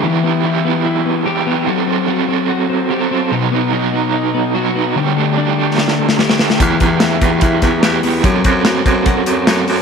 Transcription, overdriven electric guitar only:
X:1
M:4/4
L:1/8
Q:1/4=146
K:Em
V:1 name="Overdriven electric guitar"
[E,B,EG] [B,EG] [E,B,EG] [B,EG]3 [E,B,EG] [B,EG] | [F,CFA] [CFA] [F,CFA] [CFA]3 [F,CFA] [CFA] | [B,,F,B,^DF] [B,DF] [F,B,DF] [B,DF]3 [F,B,DF] [B,DF] | [D,G,A,DG] [A,DG] [G,A,DG] [A,DG]3 [G,A,DG] [A,DG] |
[E,B,EG] [B,EG] [E,B,EG] [B,EG]3 [E,B,EG] [B,EG] | [F,CFA] [CFA] [F,CFA] [CFA]3 [F,CFA] [CFA] |]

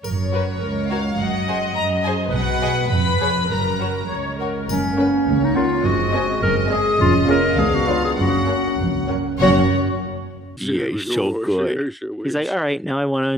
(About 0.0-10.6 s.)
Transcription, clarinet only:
X:1
M:2/4
L:1/16
Q:1/4=103
K:F#
V:1 name="Clarinet"
z8 | z8 | z8 | z8 |
C4- C D E2 | F4 A2 G2 | E2 A2 G F E G | F4 z4 |
F2 z6 |]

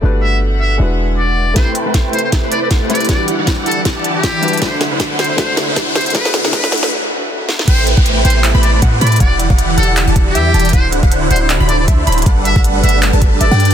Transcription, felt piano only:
X:1
M:4/4
L:1/8
Q:"Swing 16ths" 1/4=157
K:Ador
V:1 name="Felt piano"
[A,DFGB]4 [^G,DEFB]4 | [A,CEGB]6- [A,CEGB] [A,CEGB] | [G,DEFB]6- [G,DEFB] [G,DEFB] | [A,DEFc]4 [A,DEFc]4 |
[A,DEFB]2 [A,DEFB]2 z4 | z8 | z8 | z8 |
z8 |]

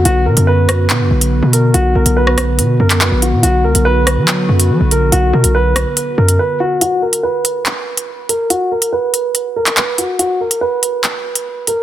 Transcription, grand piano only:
X:1
M:4/4
L:1/8
Q:1/4=142
K:Bm
V:1 name="Grand piano"
F ^A B4- B A | F ^A B3 A B F | F ^A B4- B A | F ^A B3 A B F |
F ^A B4- B A | F ^A B3 A B F | F ^A B4- B A |]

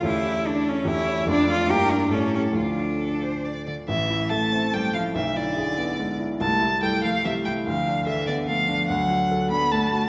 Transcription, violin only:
X:1
M:3/4
L:1/8
Q:1/4=144
K:Dm
V:1 name="Violin"
G2 A2 ^c2 | d2 B2 A2 | F2 A c d d | [K:Am] e2 a2 g f |
e d4 z | a2 g f e g | f2 e d f2 | [K:D] f3 b a2 |]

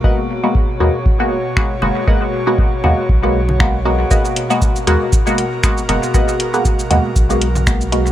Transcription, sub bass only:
X:1
M:4/4
L:1/8
Q:"Swing 16ths" 1/4=118
K:G#m
V:1 name="Sub bass" clef=bass
z2 G,,, D,, z3 F,,, | z2 G,,, D,, B,,,4 | z2 G,,, D,, z3 F,,, | z2 G,,, D,, B,,,4 |]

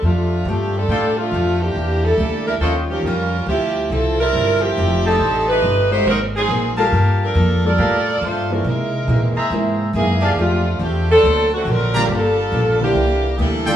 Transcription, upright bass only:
X:1
M:4/4
L:1/8
Q:"Swing" 1/4=139
K:F
V:1 name="Upright bass" clef=bass
F,,2 G,,2 A,,2 F,,2 | E,,2 D,,2 _E,,2 F,,2 | D,,2 C,,2 G,,,2 F,,,2 | A,,,2 G,,,2 _A,,,2 B,,,2 |
G,,2 F,,2 A,,2 G,,2 | C,2 B,, z ^G,,2 _G,,2 | F,,2 E,,2 D,,2 B,,,2 | G,,,2 B,,,2 C,,2 D,,2 |]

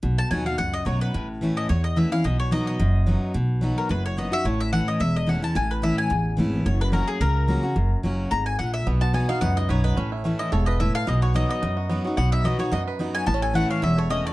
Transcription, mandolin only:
X:1
M:4/4
L:1/8
Q:"Swing" 1/4=218
K:Bmix
V:1 name="Mandolin"
z a g ^e f d c B- | B z2 d c d e ^e | d c d d4- d | z3 ^A B c d e |
c e f d e d f a | g B e g3 z2 | c B ^A G A4- | ^A2 z2 ^a g f e |
z a g ^e f d c B- | B z2 d c d e ^e | d c d d4- d | f e d c d z2 g |
a g f ^e =e c d =d |]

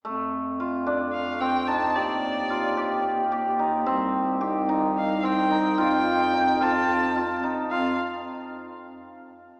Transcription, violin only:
X:1
M:7/8
L:1/8
Q:1/4=110
K:Fmix
V:1 name="Violin"
z4 f g a | d4 z3 | z4 f g2 | g3 a3 z |
f z6 |]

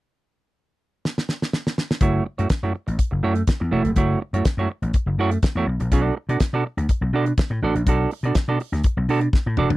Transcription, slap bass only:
X:1
M:4/4
L:1/16
Q:1/4=123
K:F#phr
V:1 name="Slap bass" clef=bass
z16 | F,,,2 z F,, z F,, z A,,, z F,,, F,,2 z E,, E,,, ^E,,, | F,,,2 z F,, z F,, z A,,, z F,,, F,,2 z E,, B,,, ^A,,, | B,,,2 z B,, z B,, z D,, z B,,, B,,2 z A,, A,,, ^A,,, |
B,,,2 z B,, z B,, z D,, z B,,, B,,2 z A,, E,,, ^E,,, |]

